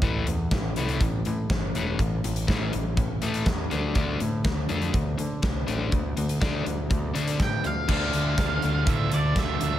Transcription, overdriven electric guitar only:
\new Staff \with { instrumentName = "Overdriven electric guitar" } { \clef bass \time 4/4 \key d \dorian \tempo 4 = 122 <a, e a>8 <a, e>8 <a, e>8 <a, e a>8 <a, e>8 <a, e>8 <a, e>8 <a, e a>8 | <a, e>8 <a, e>8 <a, e a>8 <a, e>8 <a, e>8 <a, e a>8 <a, e>8 <d a d'>8 | <d a d'>8 <d a>8 <d a>8 <d a d'>8 <d a>8 <d a>8 <d a>8 <d a d'>8 | <d a>8 <d a>8 <d a d'>8 <d a>8 <d a>8 <d a d'>8 <d a>8 <d a>8 |
<d a d'>1 | }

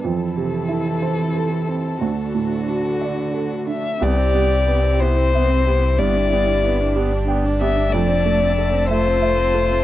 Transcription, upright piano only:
\new Staff \with { instrumentName = "Upright piano" } { \time 6/8 \key c \major \tempo 4. = 61 f,8 c8 e'8 c''8 a'8 c'8 | d,8 a,8 fis'8 d''8 a'8 d'8 | c,8 g8 b'8 g'8 e''8 g'8 | g,8 g8 b'8 g'8 g''8 g'8 |
f,8 a8 a'8 e''8 e''8 a'8 | }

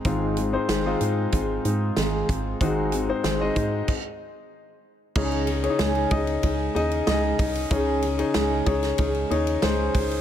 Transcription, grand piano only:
<<
  \new Staff \with { instrumentName = "Grand piano" } { \time 4/4 \key des \major \tempo 4 = 94 <aes c' ees' f'>8. <aes c' ees' c''>8 <aes c' ees' f'>2 r8. | <aes c' ees' ges'>8. <aes c' ees' c''>8 <aes c' ees' ees''>8. r2 | <ees' aes' des''>8. <des' ees' aes' des''>8. <ees' aes' ees''>4 <ees' aes' ees''>8 <ees' aes' ees''>4 | <ees' aes' des''>8. <ees' aes' des''>8. <ees' aes' des''>4 <ees' aes' des''>8 <ees' aes' c''>4 | }
  \new Staff \with { instrumentName = "Grand piano" } { \clef bass \time 4/4 \key des \major aes,4. r2 r8 | aes,4. r2 r8 | des4. r2 r8 | des4. r2 r8 | }
>>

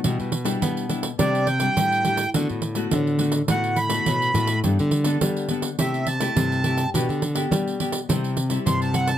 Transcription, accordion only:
\new Staff \with { instrumentName = "Accordion" } { \time 4/4 \key g \major \tempo 4 = 104 r2 d''8 g''4. | r2 fis''8 b''4. | r2 e''8 a''4. | r2. c'''16 a''16 fis''16 a''16 | }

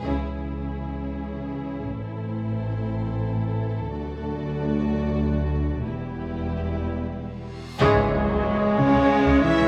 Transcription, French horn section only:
\new Staff \with { instrumentName = "French horn section" } { \time 6/8 \key cis \phrygian \tempo 4. = 62 << { cis'2. | c'2. | d'2. | b2~ b8 r8 |
gis4. cis'4 e'8 | } \\ { e2.~ | e2. | fis2. | g2~ g8 r8 |
r2. | } >> }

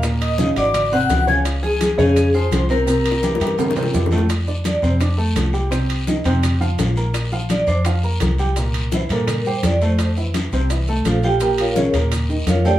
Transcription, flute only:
\new Staff \with { instrumentName = "Flute" } { \time 4/4 \key f \major \tempo 4 = 169 r8 ees'''4 d'''4 ges'''4 aes'''8 | r8 aes''4 aes''4 c'''4 bes''8~ | bes''2. r4 | r1 |
r1 | r1 | r1 | r1 |
r1 | }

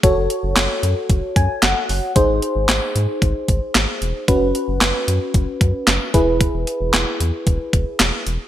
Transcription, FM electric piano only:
\new Staff \with { instrumentName = "FM electric piano" } { \time 4/4 \key e \major \tempo 4 = 113 << { r2 r8 gis''8 fis''4 | r1 | r1 | r1 | } \\ { <fis' a' cis''>1 | <dis' gis' bis'>1 | <cis' fis' b'>2.~ <cis' fis' b'>8 <e' gis' b'>8~ | <e' gis' b'>2.~ <e' gis' b'>8 r8 | } >> }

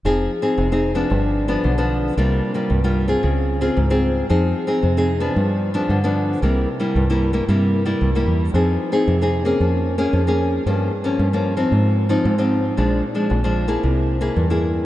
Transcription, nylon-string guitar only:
\new Staff \with { instrumentName = "Nylon-string guitar" } { \time 4/4 \key f \minor \tempo 4 = 113 << { <c' ees' aes'>8 r16 <c' ees' aes'>8 <c' ees' aes'>8 <f b d'>4 <f b d'>8 <f b d'>8. | <g bes f'>8. <g bes f'>8 <g bes f'>8 <c' f' aes'>4 <c' f' aes'>8 <c' f' aes'>8. | <c' ees' aes'>8. <c' ees' aes'>8 <c' ees' aes'>8 <f b d'>4 <f b d'>8 <f b d'>8. | <g bes e'>8 r16 <g bes e'>8 <g bes e'>8 <g bes e'>16 <g bes e'>8. <g bes e'>8 <g bes e'>8. |
<c' ees' aes'>8. <c' ees' aes'>8 <c' ees' aes'>8 <bes des' aes'>4 <bes des' aes'>8 <bes des' aes'>8. | <f bes des'>8 r16 <f bes des'>8 <f bes des'>8 <f c' ees'>4 <f c' ees'>8 <f c' ees'>8. | <f aes d'>8 r16 <f aes d'>8 <f aes d'>8 <bes e' aes'>4 <bes e' aes'>8 <bes e' aes'>8. | } \\ { f4 c4 g,4 d4 | c4 g,4 des4 aes,4 | f4 c4 g,4 d4 | c4 g,4 c4 g,4 |
f4 c4 f4 f4 | g,4 g,4 aes,4 aes,4 | bes,4 f,4 c4 g,4 | } >> }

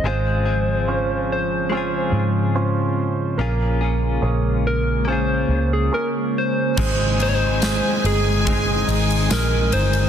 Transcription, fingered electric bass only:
\new Staff \with { instrumentName = "Fingered electric bass" } { \clef bass \time 4/4 \key aes \major \tempo 4 = 71 aes,,2~ aes,,8 aes,4. | bes,,4 bes,,4. des,8 r4 | aes,,4~ aes,,16 r16 g,,4 aes,,8 bes,,8 g,,8 | }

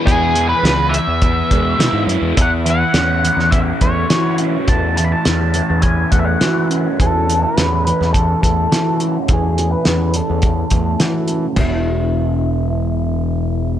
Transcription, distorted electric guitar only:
\new Staff \with { instrumentName = "Distorted electric guitar" } { \time 4/4 \key fis \dorian \tempo 4 = 104 <e gis b e'>8 e8 b8 e8 b8 gis8 e'8 b8 | e8 e8 cis'8 e8 cis'8 a8 fis'8 cis'8 | e8 e8 cis'8 e8 cis'8 a8 fis'8 cis'8 | e8 e8 cis'8 e8 cis'8 a8 fis'8 cis'8 |
e8 e8 cis'8 e8 cis'8 a8 fis'8 cis'8 | <e, b, e>1 | }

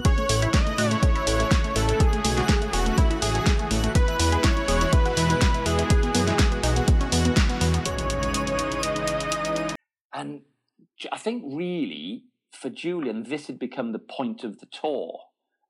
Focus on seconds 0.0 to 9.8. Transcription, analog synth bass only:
\new Staff \with { instrumentName = "Analog synth bass" } { \clef bass \time 4/4 \key cis \minor \tempo 4 = 123 r8 a,,8 r8 a,8 r8 a,,8 r8 a,,8 | r8 b,,8 r8 e,,8 r8 a,,8 r8 a,,8 | r8 e,8 r8 e,,8 r8 e,8 r8 e,8 | r8 fis,8 r8 b,,8 r8 e,8 r8 e,8 |
r1 | }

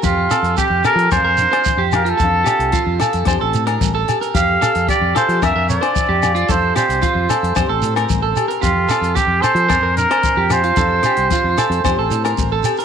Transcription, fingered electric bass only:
\new Staff \with { instrumentName = "Fingered electric bass" } { \clef bass \time 4/4 \key f \major \tempo 4 = 112 f,8 r16 f,16 r16 f,16 r16 f16 f,16 f,8 r8 f,8. | f,8 r16 c,16 r16 f,16 r16 f,16 f,16 a,,16 a,8 a,,8 r8 | f,8 r16 f,16 r16 f,16 r16 f16 f,16 f,8 r8 f,8. | f,8 r16 c,16 r16 f,16 r16 f,16 f,16 a,,16 a,8 a,,8 r8 |
f,8 r16 f,16 r16 f,16 r16 f16 f,16 f,8 r8 f,8. | f,8 r16 c,16 r16 f,16 r16 f,16 f,16 a,,16 a,8 a,,8 r8 | }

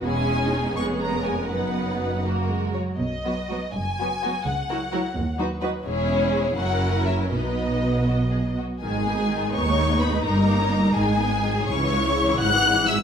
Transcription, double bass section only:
\new Staff \with { instrumentName = "Double bass section" } { \clef bass \time 6/8 \key b \major \tempo 4. = 83 e,,4. eis,,4. | fis,,2~ fis,,8 r8 | b,,4. fis,,4. | cis,4. dis,4. |
e,,4. fis,,4. | b,,2~ b,,8 r8 | \key gis \minor gis,,4. dis,4. | g,,4. gis,,4. |
cis,4. gis,,4. | }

